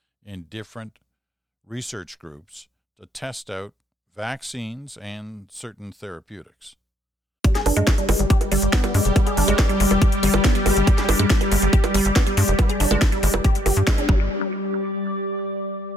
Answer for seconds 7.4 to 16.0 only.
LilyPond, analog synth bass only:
\new Staff \with { instrumentName = "Analog synth bass" } { \clef bass \time 4/4 \tempo 4 = 140 r8 g,,16 g,16 r8 g,,16 g,,16 r8 g,,16 g,,16 r8 g,16 f,,16 | r8 g,,16 g,,16 r8 g,,16 f,,16 r8 g,,16 g,,16 r8 g,,16 g,,16 | r8 g,,16 g,16 r8 g,,16 g,,16 r8 g,,16 g,,16 r8 g,16 f,,16 | r8 g,,16 g,,16 r8 g,,16 f,,16 r8 g,,16 g,16 r8 g,,8 |
r1 | }